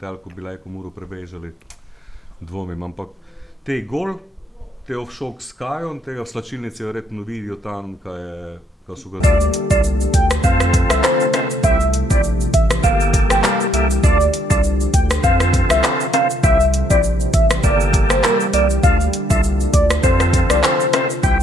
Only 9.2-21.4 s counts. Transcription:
Already playing: D3
9.23 D2 F3 A3 D4 F4 A4 D5, kick, shaker
9.41 shaker
9.54 closed hi-hat, shaker
9.70 C2 D4 F4 A4 D5, kick, shaker
9.83 shaker
10.01 shaker
10.13 D2 G5, kick, closed hi-hat, shaker
10.30 cross-stick, shaker
10.43 F2 C3 F3 C4 F4 A4 F5, kick, shaker
10.60 cross-stick, shaker
10.73 kick, closed hi-hat, shaker
10.90 C2 E5, cross-stick, shaker
11.04 C5, cross-stick, clap, shaker
11.20 shaker
11.34 C4 F4 A4, cross-stick, closed hi-hat, high timbale, shaker
11.50 shaker
11.63 C2 E3 G3 C4 E4 G4 E5, kick, shaker
11.80 shaker
11.94 closed hi-hat, shaker
12.10 A#1 C4 E4 G4 D5, kick, shaker
12.23 shaker
12.41 shaker
12.54 A1 E5, kick, closed hi-hat, shaker
12.70 cross-stick, shaker
12.83 G1 D3 A#3 G4 A4 F5, kick, shaker
13.00 shaker
13.13 kick, closed hi-hat, shaker
13.30 G1 G5, cross-stick, shaker
13.44 F5, cross-stick, clap, shaker
13.60 shaker
13.73 C2 A#3 G4 A4 E5, closed hi-hat, shaker
13.90 shaker
14.03 D2 F3 D4 F4 A4 D5, kick, shaker
14.20 shaker
14.34 closed hi-hat, shaker
14.50 C2 D4 F4 A4 D5, kick, shaker
14.63 shaker
14.81 shaker
14.94 D2 G5, kick, closed hi-hat, shaker
15.10 cross-stick, shaker
15.23 F2 C3 F3 C4 F4 A4 F5, kick, shaker
15.40 cross-stick, shaker
15.53 kick, closed hi-hat, shaker
15.70 C2 E5, cross-stick, shaker
15.84 cross-stick, clap, shaker
16.00 shaker
16.13 C4 F4 A4 F5, closed hi-hat, high timbale, shaker
16.30 shaker
16.43 C2 E3 G3 C4 E4 G4 E5, kick, shaker
16.60 shaker
16.74 closed hi-hat, shaker
16.90 A#1 C4 E4 G4 D5, kick, shaker
17.03 shaker
17.20 shaker
17.33 A1 E5, kick, closed hi-hat, shaker
17.50 cross-stick, shaker
17.63 G1 D3 A#3 G4 A4 D5, kick, shaker
17.80 shaker
17.93 kick, closed hi-hat, shaker
18.10 G1 C5, cross-stick, shaker
18.23 A#4, cross-stick, clap, shaker
18.40 shaker
18.53 C2 A#3 G4 A4 D5, closed hi-hat, shaker
18.70 shaker
18.83 D2 F3 D4 F4 A4 F5, kick, shaker
19.00 shaker
19.13 closed hi-hat, shaker
19.30 C2 D4 F4 A4 E5, kick, shaker
19.44 shaker
19.60 shaker
19.73 D2 D5, kick, closed hi-hat, shaker
19.90 cross-stick, shaker
20.03 F2 C3 C4 F4 A4 C5, kick, shaker
20.20 cross-stick, shaker
20.33 kick, closed hi-hat, shaker
20.50 C2 D5, cross-stick, shaker
20.63 C5, cross-stick, clap, shaker
20.80 shaker
20.93 C4 F4 A4, cross-stick, closed hi-hat, high timbale, shaker
21.10 shaker
21.23 C2 C4 E4 G4 G5, kick, shaker

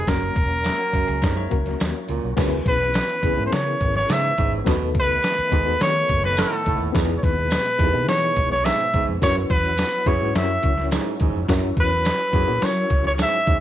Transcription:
0.06 F#1 F#2 F#3 A#3 C#4 F#4 A#4, kick, snare, closed hi-hat, tambourine
0.36 E1, kick, closed hi-hat
0.64 G#3 E4, snare, closed hi-hat, tambourine
0.79 A#3 F#4
0.93 F#1 F#2, kick, closed hi-hat
1.07 C#2 G#4, closed hi-hat
1.22 F#2 G#2 C#4 A#4, kick, snare, closed hi-hat, tambourine
1.36 E4 C#5
1.50 C#2 A#3 C#4 F#4 A#4, kick, closed hi-hat
1.66 snare, closed hi-hat
1.80 D#2, snare, closed hi-hat, tambourine
2.08 C#2 A#2, closed hi-hat
2.23 B1
2.37 C#2 F#2 E3 B3 C#4 E4 G#4 B4, kick, snare, closed hi-hat, crash, tambourine
2.66 B1 B4, kick, closed hi-hat
2.94 snare, closed hi-hat, tambourine
3.09 closed hi-hat
3.22 C#2 E2 B3 C#4 E4 G#4 B4, kick, closed hi-hat
3.36 G#2 B3 C#4 E4 G#4 A#4
3.46 C5
3.52 C#3 C#5, snare, closed hi-hat, tambourine
3.81 G#1, kick, closed hi-hat
3.95 C#5, snare
4.09 G#2 C#3 E5, snare, closed hi-hat, tambourine
4.38 G#1 G#2, kick, closed hi-hat
4.64 D#2 B2 D#3 A3 B3 C#4 F#4 A4 B4, kick, snare, closed hi-hat, tambourine
4.72 D#4
4.95 C#2, kick, closed hi-hat
5.00 B4
5.23 snare, closed hi-hat, tambourine
5.38 muted fingered electric bass stroke, closed hi-hat
5.51 D#2 G#2 B3 D#4 F#4 A4 B4, kick, closed hi-hat
5.64 B3 D#4 F#4 A4 B4
5.81 D#3 C#5, snare, closed hi-hat, tambourine
6.09 F#1 C#5, kick, closed hi-hat
6.24 D#4 B4, snare
6.37 A2 C#4 A4, snare, closed hi-hat, tambourine
6.52 A3 F#4
6.66 C#2 A2, kick, closed hi-hat
6.81 D#2
6.92 E2 B2 G#3 B3 D#4 E4 G#4 B4, kick, snare, closed hi-hat, tambourine
7.17 C#5
7.23 D#2 B4, kick, closed hi-hat
7.51 snare, closed hi-hat, tambourine
7.65 closed hi-hat
7.78 D#2 E2 B3 D#4 E4 G#4 B4, kick, closed hi-hat
7.93 B2 B3 D#4 E4 G#4 B4
8.08 E3 C#5, snare, closed hi-hat, tambourine
8.36 B1, kick, closed hi-hat
8.52 C#5, snare
8.65 G#2 E5, snare, closed hi-hat, tambourine
8.94 C#2 G#2, kick, closed hi-hat
9.08 F2
9.21 F#2 F#3 B3 C#4 E4 F#4 A#4 C#5, kick, snare, closed hi-hat, tambourine
9.29 B4
9.50 E2 B4, kick, closed hi-hat
9.65 closed hi-hat
9.77 snare, closed hi-hat, tambourine
9.92 closed hi-hat
10.06 E2 F#2 C#4 E4 F#4 B4 C#5, kick, closed hi-hat
10.20 G#2 C#4 E4 F#4 B4 C#5
10.35 F#2 C#4 E4 F#4 A#4 C#5 E5, snare, closed hi-hat, tambourine
10.63 C#2, kick, closed hi-hat
10.78 snare
10.91 G#2, snare, closed hi-hat, tambourine
11.20 D#2 G#2, kick, closed hi-hat
11.35 F2
11.48 F#2 C#4 E4 F#4 A#4 C#5, kick, snare, closed hi-hat, tambourine
11.77 E2 B4, kick, closed hi-hat
12.05 snare, closed hi-hat, tambourine
12.20 closed hi-hat
12.32 E2 F#2 C#4 E4 F#4 A#4 C#5, kick, closed hi-hat
12.47 A#2 C#4 E4 F#4 A#4 C#5
12.62 F#3 C#5, snare, closed hi-hat, tambourine
12.90 C#2, kick, closed hi-hat
13.05 C#5, snare
13.18 G#2, snare, closed hi-hat, tambourine
13.22 E5
13.46 D#2 G#2, kick, closed hi-hat

